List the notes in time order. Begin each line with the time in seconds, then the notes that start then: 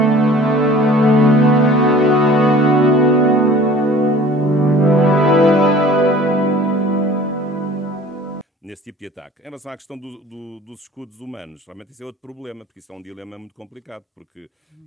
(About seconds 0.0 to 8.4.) Already playing: D3 A3 B3 A4
1.09 F#4
4.21 D3
4.30 G3
4.45 B3
4.57 E4
4.68 B4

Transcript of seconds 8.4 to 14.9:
nesse tipo de ataque. Em relação à questão do, do, dos escudos humanos, realmente isso é outro problema, porque isso é um dilema muito complicado, porque hum.